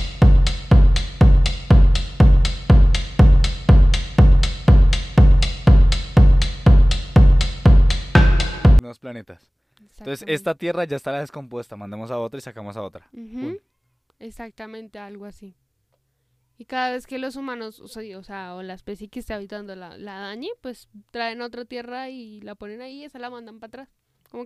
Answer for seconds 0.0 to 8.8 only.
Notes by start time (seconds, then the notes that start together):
0.22 kick
0.47 closed hi-hat
0.71 kick
0.96 closed hi-hat
1.21 kick
1.46 closed hi-hat
1.71 kick
1.95 closed hi-hat
2.20 kick
2.45 closed hi-hat
2.70 kick
2.95 closed hi-hat
3.19 kick
3.44 closed hi-hat
3.69 kick
3.94 closed hi-hat
4.18 kick
4.43 closed hi-hat
4.68 kick
4.93 closed hi-hat
5.18 kick
5.42 closed hi-hat
5.67 kick
5.92 closed hi-hat
6.17 kick
6.42 closed hi-hat
6.66 kick
6.91 closed hi-hat
7.16 kick
7.41 closed hi-hat
7.66 kick
7.90 closed hi-hat
8.15 kick, cross-stick
8.40 closed hi-hat
8.65 kick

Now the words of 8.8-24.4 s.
nuevos planetas. Entonces, esta Tierra ya está la descompuesta. Mandamos a otra y sacamos a otra. Exactamente, algo así. Y cada vez que los humanos, o sea, o, sea, o la especie que esté habitando la, la dañe, pues traen otra tierra y la ponen ahí y esa la mandan para atrás. Como